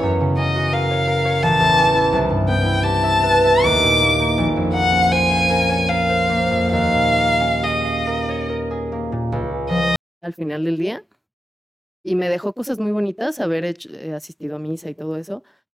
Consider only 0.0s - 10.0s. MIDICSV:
0, 0, Header, 1, 3, 480
1, 0, Start_track
1, 0, Tempo, 705882
1, 12, Time_signature, 3, 2, 24, 8
1, 1932, Tempo, 802139
1, 2412, Tempo, 737101
1, 3372, Tempo, 777202
1, 3852, Tempo, 833333
1, 4332, Tempo, 884956
1, 5292, Tempo, 826446
1, 5772, Tempo, 757576
1, 6174, End_track
2, 0, Start_track
2, 0, Title_t, "Violin"
2, 0, Program_c, 0, 40
2, 254, Note_on_c, 0, 75, 61
2, 496, Note_on_c, 0, 77, 67
2, 506, Note_off_c, 0, 75, 0
2, 970, Note_on_c, 0, 81, 76
2, 980, Note_off_c, 0, 77, 0
2, 1449, Note_off_c, 0, 81, 0
2, 1690, Note_on_c, 0, 79, 65
2, 1925, Note_on_c, 0, 81, 78
2, 1935, Note_off_c, 0, 79, 0
2, 2407, Note_on_c, 0, 86, 74
2, 2416, Note_off_c, 0, 81, 0
2, 2887, Note_off_c, 0, 86, 0
2, 3125, Note_on_c, 0, 78, 72
2, 3371, Note_on_c, 0, 80, 70
2, 3380, Note_off_c, 0, 78, 0
2, 3850, Note_on_c, 0, 77, 70
2, 3858, Note_off_c, 0, 80, 0
2, 4321, Note_off_c, 0, 77, 0
2, 4324, Note_on_c, 0, 77, 82
2, 4824, Note_on_c, 0, 75, 56
2, 4832, Note_off_c, 0, 77, 0
2, 5291, Note_off_c, 0, 75, 0
2, 6012, Note_on_c, 0, 75, 72
2, 6174, Note_off_c, 0, 75, 0
2, 6174, End_track
3, 0, Start_track
3, 0, Title_t, "Harp"
3, 0, Program_c, 1, 46
3, 0, Note_on_c, 1, 61, 43
3, 0, Note_on_c, 1, 73, 45
3, 19, Note_on_c, 1, 42, 53
3, 140, Note_on_c, 1, 49, 37
3, 252, Note_off_c, 1, 61, 0
3, 260, Note_on_c, 1, 61, 42
3, 378, Note_on_c, 1, 66, 40
3, 492, Note_on_c, 1, 70, 45
3, 608, Note_off_c, 1, 73, 0
3, 617, Note_on_c, 1, 73, 47
3, 723, Note_off_c, 1, 70, 0
3, 731, Note_on_c, 1, 70, 48
3, 842, Note_off_c, 1, 73, 0
3, 851, Note_on_c, 1, 73, 43
3, 971, Note_on_c, 1, 33, 54
3, 988, Note_off_c, 1, 70, 0
3, 989, Note_off_c, 1, 42, 0
3, 989, Note_off_c, 1, 49, 0
3, 989, Note_off_c, 1, 66, 0
3, 1089, Note_on_c, 1, 40, 43
3, 1203, Note_off_c, 1, 61, 0
3, 1211, Note_on_c, 1, 61, 50
3, 1329, Note_on_c, 1, 64, 38
3, 1444, Note_on_c, 1, 36, 55
3, 1468, Note_off_c, 1, 40, 0
3, 1468, Note_off_c, 1, 61, 0
3, 1469, Note_off_c, 1, 33, 0
3, 1469, Note_off_c, 1, 73, 0
3, 1565, Note_on_c, 1, 43, 37
3, 1686, Note_on_c, 1, 59, 42
3, 1800, Note_off_c, 1, 64, 0
3, 1808, Note_on_c, 1, 64, 39
3, 1930, Note_on_c, 1, 67, 46
3, 2046, Note_on_c, 1, 76, 45
3, 2165, Note_on_c, 1, 71, 46
3, 2283, Note_off_c, 1, 76, 0
3, 2290, Note_on_c, 1, 76, 46
3, 2407, Note_on_c, 1, 39, 52
3, 2429, Note_off_c, 1, 36, 0
3, 2430, Note_off_c, 1, 43, 0
3, 2430, Note_off_c, 1, 59, 0
3, 2430, Note_off_c, 1, 71, 0
3, 2431, Note_off_c, 1, 64, 0
3, 2431, Note_off_c, 1, 76, 0
3, 2537, Note_on_c, 1, 46, 38
3, 2655, Note_on_c, 1, 58, 43
3, 2773, Note_on_c, 1, 63, 39
3, 2889, Note_on_c, 1, 34, 55
3, 2907, Note_off_c, 1, 39, 0
3, 2908, Note_off_c, 1, 67, 0
3, 2909, Note_off_c, 1, 46, 0
3, 2909, Note_off_c, 1, 63, 0
3, 3009, Note_on_c, 1, 41, 39
3, 3115, Note_off_c, 1, 58, 0
3, 3123, Note_on_c, 1, 58, 38
3, 3242, Note_on_c, 1, 61, 39
3, 3369, Note_on_c, 1, 72, 46
3, 3489, Note_on_c, 1, 77, 38
3, 3607, Note_on_c, 1, 70, 40
3, 3725, Note_on_c, 1, 73, 44
3, 3838, Note_off_c, 1, 70, 0
3, 3846, Note_on_c, 1, 70, 41
3, 3958, Note_off_c, 1, 72, 0
3, 3965, Note_on_c, 1, 72, 38
3, 4075, Note_off_c, 1, 58, 0
3, 4082, Note_on_c, 1, 58, 41
3, 4199, Note_off_c, 1, 41, 0
3, 4206, Note_on_c, 1, 41, 32
3, 4329, Note_on_c, 1, 39, 47
3, 4350, Note_off_c, 1, 34, 0
3, 4350, Note_off_c, 1, 72, 0
3, 4351, Note_off_c, 1, 41, 0
3, 4450, Note_on_c, 1, 46, 32
3, 4570, Note_off_c, 1, 58, 0
3, 4576, Note_on_c, 1, 58, 38
3, 4693, Note_off_c, 1, 61, 0
3, 4700, Note_on_c, 1, 61, 32
3, 4821, Note_on_c, 1, 68, 40
3, 4933, Note_off_c, 1, 77, 0
3, 4939, Note_on_c, 1, 77, 36
3, 5052, Note_off_c, 1, 70, 0
3, 5059, Note_on_c, 1, 70, 40
3, 5170, Note_off_c, 1, 73, 0
3, 5177, Note_on_c, 1, 73, 40
3, 5284, Note_off_c, 1, 70, 0
3, 5290, Note_on_c, 1, 70, 39
3, 5406, Note_off_c, 1, 68, 0
3, 5413, Note_on_c, 1, 68, 35
3, 5530, Note_off_c, 1, 58, 0
3, 5537, Note_on_c, 1, 58, 38
3, 5647, Note_off_c, 1, 46, 0
3, 5654, Note_on_c, 1, 46, 36
3, 5771, Note_on_c, 1, 37, 57
3, 5789, Note_off_c, 1, 39, 0
3, 5789, Note_off_c, 1, 46, 0
3, 5790, Note_off_c, 1, 70, 0
3, 5791, Note_off_c, 1, 58, 0
3, 6010, Note_on_c, 1, 53, 43
3, 6174, Note_off_c, 1, 37, 0
3, 6174, Note_off_c, 1, 53, 0
3, 6174, Note_off_c, 1, 61, 0
3, 6174, Note_off_c, 1, 68, 0
3, 6174, Note_off_c, 1, 73, 0
3, 6174, Note_off_c, 1, 77, 0
3, 6174, End_track
0, 0, End_of_file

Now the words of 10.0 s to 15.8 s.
al final del día y me dejó cosas muy bonitas haber eh, asistido a misa y todo eso,